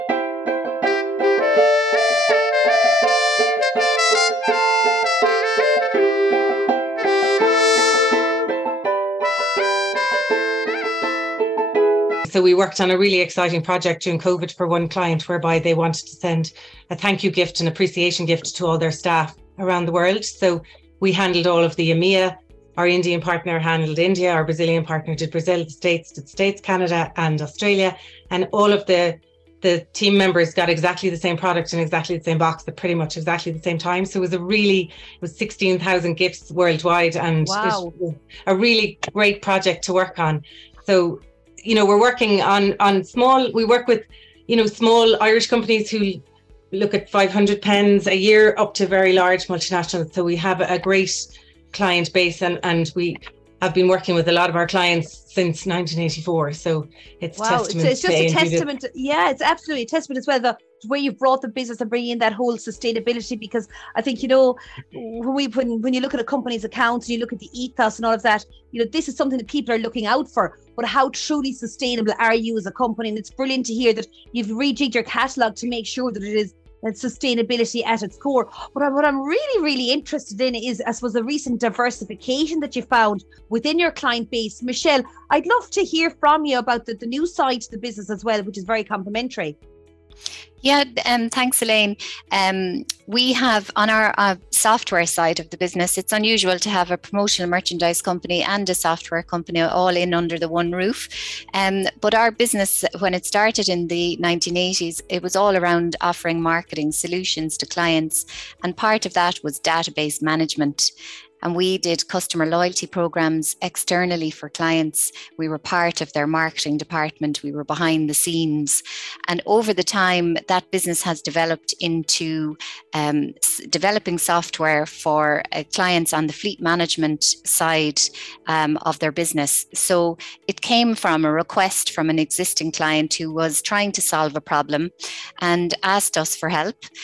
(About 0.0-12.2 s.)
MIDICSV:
0, 0, Header, 1, 4, 480
1, 0, Start_track
1, 0, Key_signature, 0, "minor"
1, 0, Tempo, 731707
1, 61, Time_signature, 2, 2, 24, 8
1, 3420, Tempo, 725514
1, 8074, End_track
2, 0, Start_track
2, 0, Title_t, "Pan flute"
2, 0, Program_c, 0, 75
2, 543, Note_on_c, 0, 67, 63
2, 598, Note_off_c, 0, 67, 0
2, 791, Note_on_c, 0, 67, 75
2, 900, Note_off_c, 0, 67, 0
2, 914, Note_on_c, 0, 74, 77
2, 1281, Note_on_c, 0, 76, 74
2, 1290, Note_off_c, 0, 74, 0
2, 1523, Note_on_c, 0, 74, 72
2, 1533, Note_off_c, 0, 76, 0
2, 1634, Note_off_c, 0, 74, 0
2, 1642, Note_on_c, 0, 74, 74
2, 1759, Note_on_c, 0, 76, 82
2, 1769, Note_off_c, 0, 74, 0
2, 1983, Note_off_c, 0, 76, 0
2, 1987, Note_on_c, 0, 77, 80
2, 2321, Note_off_c, 0, 77, 0
2, 2352, Note_on_c, 0, 74, 70
2, 2392, Note_off_c, 0, 74, 0
2, 2475, Note_on_c, 0, 77, 79
2, 2581, Note_off_c, 0, 77, 0
2, 2603, Note_on_c, 0, 77, 81
2, 2705, Note_off_c, 0, 77, 0
2, 2720, Note_on_c, 0, 79, 84
2, 2762, Note_off_c, 0, 79, 0
2, 2901, Note_on_c, 0, 81, 73
2, 2969, Note_off_c, 0, 81, 0
2, 2969, Note_on_c, 0, 81, 87
2, 3310, Note_off_c, 0, 81, 0
2, 3314, Note_on_c, 0, 77, 69
2, 3418, Note_off_c, 0, 77, 0
2, 3422, Note_on_c, 0, 69, 70
2, 3545, Note_on_c, 0, 72, 74
2, 3554, Note_off_c, 0, 69, 0
2, 3674, Note_on_c, 0, 74, 84
2, 3684, Note_off_c, 0, 72, 0
2, 3789, Note_off_c, 0, 74, 0
2, 3794, Note_on_c, 0, 72, 69
2, 3854, Note_off_c, 0, 72, 0
2, 3858, Note_on_c, 0, 72, 53
2, 3914, Note_on_c, 0, 67, 68
2, 3924, Note_off_c, 0, 72, 0
2, 4390, Note_off_c, 0, 67, 0
2, 4579, Note_on_c, 0, 69, 56
2, 4616, Note_on_c, 0, 67, 84
2, 4626, Note_off_c, 0, 69, 0
2, 4861, Note_off_c, 0, 67, 0
2, 4864, Note_on_c, 0, 69, 92
2, 5559, Note_off_c, 0, 69, 0
2, 8074, End_track
3, 0, Start_track
3, 0, Title_t, "Charango"
3, 0, Program_c, 1, 24
3, 58, Note_on_c, 1, 67, 79
3, 58, Note_on_c, 1, 76, 82
3, 60, Note_on_c, 1, 64, 85
3, 63, Note_on_c, 1, 72, 88
3, 64, Note_on_c, 1, 79, 96
3, 293, Note_off_c, 1, 76, 0
3, 298, Note_off_c, 1, 64, 0
3, 300, Note_off_c, 1, 67, 0
3, 301, Note_on_c, 1, 76, 63
3, 303, Note_off_c, 1, 72, 0
3, 303, Note_off_c, 1, 79, 0
3, 306, Note_on_c, 1, 64, 68
3, 310, Note_on_c, 1, 72, 77
3, 312, Note_on_c, 1, 79, 78
3, 417, Note_off_c, 1, 79, 0
3, 422, Note_off_c, 1, 76, 0
3, 424, Note_off_c, 1, 72, 0
3, 425, Note_off_c, 1, 64, 0
3, 425, Note_on_c, 1, 79, 50
3, 432, Note_on_c, 1, 72, 45
3, 440, Note_on_c, 1, 64, 40
3, 539, Note_off_c, 1, 72, 0
3, 539, Note_off_c, 1, 79, 0
3, 540, Note_off_c, 1, 64, 0
3, 540, Note_on_c, 1, 67, 86
3, 543, Note_on_c, 1, 76, 77
3, 547, Note_on_c, 1, 64, 85
3, 547, Note_on_c, 1, 72, 80
3, 547, Note_on_c, 1, 79, 85
3, 772, Note_off_c, 1, 76, 0
3, 778, Note_off_c, 1, 64, 0
3, 780, Note_off_c, 1, 72, 0
3, 780, Note_on_c, 1, 76, 56
3, 781, Note_off_c, 1, 79, 0
3, 782, Note_off_c, 1, 67, 0
3, 786, Note_on_c, 1, 64, 61
3, 788, Note_on_c, 1, 72, 72
3, 789, Note_on_c, 1, 79, 63
3, 897, Note_off_c, 1, 79, 0
3, 900, Note_off_c, 1, 72, 0
3, 902, Note_off_c, 1, 76, 0
3, 905, Note_off_c, 1, 64, 0
3, 905, Note_on_c, 1, 79, 57
3, 908, Note_on_c, 1, 72, 51
3, 914, Note_on_c, 1, 64, 45
3, 1021, Note_off_c, 1, 64, 0
3, 1024, Note_on_c, 1, 69, 65
3, 1025, Note_off_c, 1, 72, 0
3, 1025, Note_off_c, 1, 79, 0
3, 1027, Note_on_c, 1, 74, 83
3, 1031, Note_on_c, 1, 77, 80
3, 1254, Note_off_c, 1, 69, 0
3, 1257, Note_off_c, 1, 74, 0
3, 1259, Note_off_c, 1, 77, 0
3, 1261, Note_on_c, 1, 69, 63
3, 1265, Note_on_c, 1, 74, 57
3, 1267, Note_on_c, 1, 77, 59
3, 1372, Note_off_c, 1, 77, 0
3, 1380, Note_off_c, 1, 74, 0
3, 1380, Note_on_c, 1, 77, 49
3, 1383, Note_off_c, 1, 69, 0
3, 1388, Note_on_c, 1, 74, 40
3, 1498, Note_off_c, 1, 74, 0
3, 1502, Note_on_c, 1, 69, 83
3, 1503, Note_off_c, 1, 77, 0
3, 1506, Note_on_c, 1, 74, 90
3, 1510, Note_on_c, 1, 77, 83
3, 1727, Note_off_c, 1, 69, 0
3, 1735, Note_on_c, 1, 69, 58
3, 1737, Note_off_c, 1, 74, 0
3, 1739, Note_off_c, 1, 77, 0
3, 1745, Note_on_c, 1, 74, 65
3, 1747, Note_on_c, 1, 77, 69
3, 1856, Note_off_c, 1, 77, 0
3, 1860, Note_off_c, 1, 69, 0
3, 1864, Note_on_c, 1, 77, 60
3, 1865, Note_off_c, 1, 74, 0
3, 1872, Note_on_c, 1, 74, 41
3, 1978, Note_off_c, 1, 74, 0
3, 1980, Note_off_c, 1, 77, 0
3, 1980, Note_on_c, 1, 69, 65
3, 1983, Note_on_c, 1, 72, 73
3, 1989, Note_on_c, 1, 77, 85
3, 2213, Note_off_c, 1, 69, 0
3, 2217, Note_off_c, 1, 72, 0
3, 2221, Note_on_c, 1, 69, 62
3, 2222, Note_off_c, 1, 77, 0
3, 2225, Note_on_c, 1, 72, 56
3, 2230, Note_on_c, 1, 77, 61
3, 2335, Note_off_c, 1, 77, 0
3, 2340, Note_off_c, 1, 72, 0
3, 2343, Note_off_c, 1, 69, 0
3, 2343, Note_on_c, 1, 77, 50
3, 2355, Note_on_c, 1, 72, 44
3, 2457, Note_off_c, 1, 72, 0
3, 2460, Note_off_c, 1, 77, 0
3, 2462, Note_on_c, 1, 69, 78
3, 2465, Note_on_c, 1, 72, 82
3, 2468, Note_on_c, 1, 77, 86
3, 2690, Note_off_c, 1, 69, 0
3, 2698, Note_on_c, 1, 69, 59
3, 2699, Note_off_c, 1, 72, 0
3, 2702, Note_off_c, 1, 77, 0
3, 2707, Note_on_c, 1, 72, 66
3, 2710, Note_on_c, 1, 77, 60
3, 2808, Note_off_c, 1, 77, 0
3, 2813, Note_off_c, 1, 72, 0
3, 2816, Note_on_c, 1, 77, 55
3, 2820, Note_off_c, 1, 69, 0
3, 2825, Note_on_c, 1, 72, 45
3, 2929, Note_off_c, 1, 72, 0
3, 2932, Note_off_c, 1, 77, 0
3, 2937, Note_on_c, 1, 69, 66
3, 2937, Note_on_c, 1, 72, 79
3, 2940, Note_on_c, 1, 77, 85
3, 3172, Note_off_c, 1, 69, 0
3, 3179, Note_off_c, 1, 72, 0
3, 3180, Note_on_c, 1, 69, 54
3, 3181, Note_off_c, 1, 77, 0
3, 3186, Note_on_c, 1, 72, 55
3, 3191, Note_on_c, 1, 77, 67
3, 3290, Note_off_c, 1, 77, 0
3, 3296, Note_off_c, 1, 72, 0
3, 3298, Note_on_c, 1, 77, 51
3, 3301, Note_off_c, 1, 69, 0
3, 3306, Note_on_c, 1, 72, 42
3, 3416, Note_off_c, 1, 72, 0
3, 3418, Note_off_c, 1, 77, 0
3, 3423, Note_on_c, 1, 69, 78
3, 3424, Note_on_c, 1, 72, 85
3, 3426, Note_on_c, 1, 77, 86
3, 3649, Note_off_c, 1, 69, 0
3, 3654, Note_off_c, 1, 72, 0
3, 3657, Note_on_c, 1, 69, 59
3, 3658, Note_off_c, 1, 77, 0
3, 3662, Note_on_c, 1, 72, 65
3, 3666, Note_on_c, 1, 77, 65
3, 3777, Note_off_c, 1, 77, 0
3, 3780, Note_off_c, 1, 69, 0
3, 3782, Note_off_c, 1, 72, 0
3, 3785, Note_on_c, 1, 77, 57
3, 3795, Note_on_c, 1, 72, 46
3, 3896, Note_off_c, 1, 72, 0
3, 3898, Note_off_c, 1, 77, 0
3, 3901, Note_on_c, 1, 76, 78
3, 3902, Note_on_c, 1, 67, 72
3, 3903, Note_on_c, 1, 64, 80
3, 3904, Note_on_c, 1, 72, 76
3, 3905, Note_on_c, 1, 79, 76
3, 4138, Note_off_c, 1, 76, 0
3, 4142, Note_off_c, 1, 64, 0
3, 4143, Note_off_c, 1, 67, 0
3, 4145, Note_off_c, 1, 72, 0
3, 4145, Note_off_c, 1, 79, 0
3, 4146, Note_on_c, 1, 76, 58
3, 4150, Note_on_c, 1, 64, 63
3, 4154, Note_on_c, 1, 72, 59
3, 4156, Note_on_c, 1, 79, 70
3, 4259, Note_off_c, 1, 79, 0
3, 4265, Note_off_c, 1, 76, 0
3, 4266, Note_off_c, 1, 72, 0
3, 4267, Note_off_c, 1, 64, 0
3, 4267, Note_on_c, 1, 79, 49
3, 4274, Note_on_c, 1, 72, 48
3, 4277, Note_on_c, 1, 64, 43
3, 4386, Note_off_c, 1, 79, 0
3, 4387, Note_off_c, 1, 64, 0
3, 4390, Note_off_c, 1, 72, 0
3, 4393, Note_on_c, 1, 67, 79
3, 4393, Note_on_c, 1, 76, 83
3, 4395, Note_on_c, 1, 64, 87
3, 4395, Note_on_c, 1, 79, 90
3, 4398, Note_on_c, 1, 72, 88
3, 4616, Note_off_c, 1, 76, 0
3, 4621, Note_off_c, 1, 64, 0
3, 4624, Note_on_c, 1, 76, 63
3, 4625, Note_off_c, 1, 72, 0
3, 4626, Note_off_c, 1, 79, 0
3, 4629, Note_off_c, 1, 67, 0
3, 4629, Note_on_c, 1, 64, 59
3, 4633, Note_on_c, 1, 72, 65
3, 4634, Note_on_c, 1, 79, 72
3, 4743, Note_off_c, 1, 79, 0
3, 4745, Note_off_c, 1, 76, 0
3, 4747, Note_off_c, 1, 64, 0
3, 4747, Note_off_c, 1, 72, 0
3, 4751, Note_on_c, 1, 79, 50
3, 4755, Note_on_c, 1, 72, 47
3, 4761, Note_on_c, 1, 64, 48
3, 4865, Note_off_c, 1, 64, 0
3, 4866, Note_off_c, 1, 72, 0
3, 4868, Note_off_c, 1, 79, 0
3, 4869, Note_on_c, 1, 69, 77
3, 4873, Note_on_c, 1, 64, 83
3, 4873, Note_on_c, 1, 76, 80
3, 4876, Note_on_c, 1, 72, 82
3, 4876, Note_on_c, 1, 81, 81
3, 5104, Note_off_c, 1, 76, 0
3, 5105, Note_off_c, 1, 64, 0
3, 5108, Note_off_c, 1, 69, 0
3, 5109, Note_off_c, 1, 72, 0
3, 5111, Note_off_c, 1, 81, 0
3, 5112, Note_on_c, 1, 76, 62
3, 5113, Note_on_c, 1, 64, 61
3, 5117, Note_on_c, 1, 72, 64
3, 5121, Note_on_c, 1, 81, 62
3, 5215, Note_off_c, 1, 81, 0
3, 5218, Note_off_c, 1, 72, 0
3, 5222, Note_off_c, 1, 64, 0
3, 5223, Note_off_c, 1, 76, 0
3, 5223, Note_on_c, 1, 81, 51
3, 5226, Note_on_c, 1, 72, 43
3, 5230, Note_on_c, 1, 64, 36
3, 5338, Note_off_c, 1, 72, 0
3, 5339, Note_off_c, 1, 64, 0
3, 5339, Note_on_c, 1, 69, 75
3, 5342, Note_off_c, 1, 81, 0
3, 5345, Note_on_c, 1, 72, 91
3, 5345, Note_on_c, 1, 76, 87
3, 5347, Note_on_c, 1, 64, 86
3, 5350, Note_on_c, 1, 81, 83
3, 5575, Note_off_c, 1, 64, 0
3, 5575, Note_off_c, 1, 76, 0
3, 5582, Note_off_c, 1, 72, 0
3, 5583, Note_off_c, 1, 69, 0
3, 5583, Note_on_c, 1, 64, 70
3, 5583, Note_on_c, 1, 76, 65
3, 5586, Note_off_c, 1, 81, 0
3, 5590, Note_on_c, 1, 72, 67
3, 5593, Note_on_c, 1, 81, 76
3, 5688, Note_off_c, 1, 81, 0
3, 5694, Note_off_c, 1, 72, 0
3, 5696, Note_on_c, 1, 81, 55
3, 5699, Note_off_c, 1, 64, 0
3, 5699, Note_off_c, 1, 76, 0
3, 5702, Note_on_c, 1, 72, 59
3, 5707, Note_on_c, 1, 64, 49
3, 5821, Note_off_c, 1, 81, 0
3, 5822, Note_off_c, 1, 72, 0
3, 5822, Note_on_c, 1, 67, 70
3, 5825, Note_off_c, 1, 64, 0
3, 5825, Note_on_c, 1, 79, 78
3, 5825, Note_on_c, 1, 83, 78
3, 5827, Note_on_c, 1, 71, 74
3, 5827, Note_on_c, 1, 74, 78
3, 6052, Note_off_c, 1, 79, 0
3, 6054, Note_off_c, 1, 71, 0
3, 6058, Note_off_c, 1, 74, 0
3, 6060, Note_off_c, 1, 83, 0
3, 6060, Note_on_c, 1, 79, 50
3, 6062, Note_on_c, 1, 71, 53
3, 6064, Note_off_c, 1, 67, 0
3, 6066, Note_on_c, 1, 74, 53
3, 6068, Note_on_c, 1, 83, 58
3, 6170, Note_off_c, 1, 83, 0
3, 6178, Note_off_c, 1, 74, 0
3, 6178, Note_on_c, 1, 83, 41
3, 6179, Note_off_c, 1, 71, 0
3, 6183, Note_off_c, 1, 79, 0
3, 6185, Note_on_c, 1, 74, 39
3, 6187, Note_on_c, 1, 71, 35
3, 6296, Note_off_c, 1, 71, 0
3, 6298, Note_off_c, 1, 83, 0
3, 6299, Note_off_c, 1, 74, 0
3, 6300, Note_on_c, 1, 67, 72
3, 6300, Note_on_c, 1, 79, 63
3, 6304, Note_on_c, 1, 71, 80
3, 6306, Note_on_c, 1, 83, 72
3, 6307, Note_on_c, 1, 74, 73
3, 6536, Note_off_c, 1, 79, 0
3, 6543, Note_off_c, 1, 67, 0
3, 6543, Note_off_c, 1, 74, 0
3, 6544, Note_on_c, 1, 79, 54
3, 6545, Note_off_c, 1, 71, 0
3, 6546, Note_off_c, 1, 83, 0
3, 6551, Note_on_c, 1, 71, 52
3, 6551, Note_on_c, 1, 74, 58
3, 6558, Note_on_c, 1, 83, 61
3, 6655, Note_off_c, 1, 83, 0
3, 6663, Note_off_c, 1, 74, 0
3, 6663, Note_on_c, 1, 83, 46
3, 6665, Note_off_c, 1, 71, 0
3, 6665, Note_off_c, 1, 79, 0
3, 6671, Note_on_c, 1, 74, 48
3, 6673, Note_on_c, 1, 71, 37
3, 6784, Note_off_c, 1, 71, 0
3, 6784, Note_off_c, 1, 83, 0
3, 6785, Note_off_c, 1, 74, 0
3, 6785, Note_on_c, 1, 72, 60
3, 6785, Note_on_c, 1, 76, 67
3, 6787, Note_on_c, 1, 64, 63
3, 6788, Note_on_c, 1, 69, 73
3, 6792, Note_on_c, 1, 81, 72
3, 7017, Note_off_c, 1, 76, 0
3, 7021, Note_off_c, 1, 64, 0
3, 7024, Note_off_c, 1, 69, 0
3, 7025, Note_off_c, 1, 72, 0
3, 7025, Note_on_c, 1, 76, 53
3, 7028, Note_off_c, 1, 81, 0
3, 7029, Note_on_c, 1, 64, 54
3, 7032, Note_on_c, 1, 69, 53
3, 7036, Note_on_c, 1, 81, 58
3, 7135, Note_off_c, 1, 81, 0
3, 7137, Note_off_c, 1, 69, 0
3, 7143, Note_off_c, 1, 64, 0
3, 7143, Note_on_c, 1, 81, 47
3, 7145, Note_off_c, 1, 76, 0
3, 7145, Note_on_c, 1, 69, 42
3, 7151, Note_on_c, 1, 64, 41
3, 7261, Note_off_c, 1, 64, 0
3, 7261, Note_off_c, 1, 69, 0
3, 7261, Note_on_c, 1, 72, 73
3, 7263, Note_off_c, 1, 81, 0
3, 7266, Note_on_c, 1, 76, 71
3, 7269, Note_on_c, 1, 64, 82
3, 7269, Note_on_c, 1, 69, 75
3, 7271, Note_on_c, 1, 81, 70
3, 7495, Note_off_c, 1, 76, 0
3, 7501, Note_off_c, 1, 64, 0
3, 7502, Note_off_c, 1, 72, 0
3, 7503, Note_off_c, 1, 69, 0
3, 7503, Note_on_c, 1, 76, 53
3, 7507, Note_off_c, 1, 81, 0
3, 7509, Note_on_c, 1, 64, 59
3, 7511, Note_on_c, 1, 69, 58
3, 7515, Note_on_c, 1, 81, 61
3, 7620, Note_off_c, 1, 81, 0
3, 7623, Note_off_c, 1, 69, 0
3, 7623, Note_off_c, 1, 76, 0
3, 7626, Note_off_c, 1, 64, 0
3, 7628, Note_on_c, 1, 81, 61
3, 7631, Note_on_c, 1, 69, 51
3, 7635, Note_on_c, 1, 64, 50
3, 7735, Note_off_c, 1, 64, 0
3, 7742, Note_on_c, 1, 68, 71
3, 7742, Note_on_c, 1, 76, 79
3, 7743, Note_off_c, 1, 69, 0
3, 7743, Note_on_c, 1, 64, 79
3, 7745, Note_off_c, 1, 81, 0
3, 7746, Note_on_c, 1, 71, 82
3, 7749, Note_on_c, 1, 80, 78
3, 7970, Note_off_c, 1, 76, 0
3, 7974, Note_off_c, 1, 64, 0
3, 7976, Note_off_c, 1, 71, 0
3, 7978, Note_on_c, 1, 76, 55
3, 7981, Note_off_c, 1, 68, 0
3, 7981, Note_off_c, 1, 80, 0
3, 7982, Note_on_c, 1, 64, 53
3, 7984, Note_on_c, 1, 71, 52
3, 7989, Note_on_c, 1, 80, 54
3, 8074, Note_off_c, 1, 64, 0
3, 8074, Note_off_c, 1, 71, 0
3, 8074, Note_off_c, 1, 76, 0
3, 8074, Note_off_c, 1, 80, 0
3, 8074, End_track
4, 0, Start_track
4, 0, Title_t, "Muted trumpet"
4, 0, Program_c, 2, 59
4, 555, Note_on_c, 2, 67, 78
4, 660, Note_off_c, 2, 67, 0
4, 803, Note_on_c, 2, 67, 77
4, 906, Note_off_c, 2, 67, 0
4, 925, Note_on_c, 2, 69, 86
4, 1286, Note_on_c, 2, 74, 97
4, 1296, Note_off_c, 2, 69, 0
4, 1525, Note_on_c, 2, 69, 84
4, 1535, Note_off_c, 2, 74, 0
4, 1635, Note_off_c, 2, 69, 0
4, 1652, Note_on_c, 2, 72, 88
4, 1763, Note_on_c, 2, 74, 95
4, 1773, Note_off_c, 2, 72, 0
4, 1994, Note_off_c, 2, 74, 0
4, 2010, Note_on_c, 2, 74, 97
4, 2333, Note_off_c, 2, 74, 0
4, 2369, Note_on_c, 2, 72, 85
4, 2417, Note_off_c, 2, 72, 0
4, 2484, Note_on_c, 2, 74, 89
4, 2586, Note_off_c, 2, 74, 0
4, 2606, Note_on_c, 2, 76, 107
4, 2707, Note_off_c, 2, 76, 0
4, 2722, Note_on_c, 2, 77, 102
4, 2806, Note_off_c, 2, 77, 0
4, 2905, Note_on_c, 2, 79, 76
4, 2959, Note_on_c, 2, 77, 104
4, 2968, Note_off_c, 2, 79, 0
4, 3307, Note_off_c, 2, 77, 0
4, 3311, Note_on_c, 2, 76, 91
4, 3418, Note_off_c, 2, 76, 0
4, 3436, Note_on_c, 2, 67, 88
4, 3564, Note_on_c, 2, 69, 89
4, 3574, Note_off_c, 2, 67, 0
4, 3680, Note_on_c, 2, 72, 87
4, 3690, Note_off_c, 2, 69, 0
4, 3792, Note_off_c, 2, 72, 0
4, 3812, Note_on_c, 2, 69, 74
4, 3867, Note_off_c, 2, 69, 0
4, 3871, Note_on_c, 2, 69, 60
4, 3932, Note_on_c, 2, 67, 80
4, 3942, Note_off_c, 2, 69, 0
4, 4399, Note_off_c, 2, 67, 0
4, 4586, Note_on_c, 2, 69, 72
4, 4631, Note_on_c, 2, 67, 102
4, 4641, Note_off_c, 2, 69, 0
4, 4859, Note_off_c, 2, 67, 0
4, 4862, Note_on_c, 2, 69, 110
4, 5558, Note_off_c, 2, 69, 0
4, 6086, Note_on_c, 2, 76, 84
4, 6323, Note_on_c, 2, 79, 91
4, 6333, Note_off_c, 2, 76, 0
4, 6551, Note_off_c, 2, 79, 0
4, 6555, Note_on_c, 2, 72, 86
4, 7003, Note_off_c, 2, 72, 0
4, 7026, Note_on_c, 2, 76, 71
4, 7081, Note_on_c, 2, 79, 68
4, 7091, Note_off_c, 2, 76, 0
4, 7128, Note_on_c, 2, 76, 76
4, 7138, Note_off_c, 2, 79, 0
4, 7511, Note_off_c, 2, 76, 0
4, 7981, Note_on_c, 2, 76, 77
4, 8074, Note_off_c, 2, 76, 0
4, 8074, End_track
0, 0, End_of_file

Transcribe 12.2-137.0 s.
So we worked on a really exciting project during COVID for one client whereby they wanted to send a thank you gift and appreciation gift to all their staff around the world. So we handled all of the EMEA. Our Indian partner handled India, our Brazilian partner did Brazil, the States did States, Canada, and Australia. And all of the the team members got exactly the same product in exactly the same box at pretty much exactly the same time. So it was a really, it was 16,000 gifts worldwide and wow. a really great project to work on. So, you know, we're working on, on small, we work with, you know, small Irish companies who look at 500 pens a year up to very large multinationals. So we have a great client base and, and we have been working with a lot of our clients since 1984. So it's wow, testament it's, it's just a testament. To, yeah, it's absolutely a testament as well. The, the way you've brought the business and bringing in that whole sustainability, because I think you know when we when when you look at a company's accounts and you look at the ethos and all of that, you know this is something that people are looking out for. But how truly sustainable are you as a company? And it's brilliant to hear that you've rejigged your catalogue to make sure that it is and sustainability at its core. I, what I'm really, really interested in is, I suppose, the recent diversification that you found within your client base. Michelle, I'd love to hear from you about the, the new side to the business as well, which is very complementary. Yeah, um, thanks, Elaine. Um, we have on our uh, software side of the business, it's unusual to have a promotional merchandise company and a software company all in under the one roof. Um, but our business, when it started in the 1980s, it was all around offering marketing solutions to clients. And part of that was database management. And we did customer loyalty programs externally for clients. We were part of their marketing department, we were behind the scenes. And over the time, that business has developed into um, developing software for uh, clients on the fleet management side um, of their business. So it came from a request from an existing client who was trying to solve a problem and asked us for help.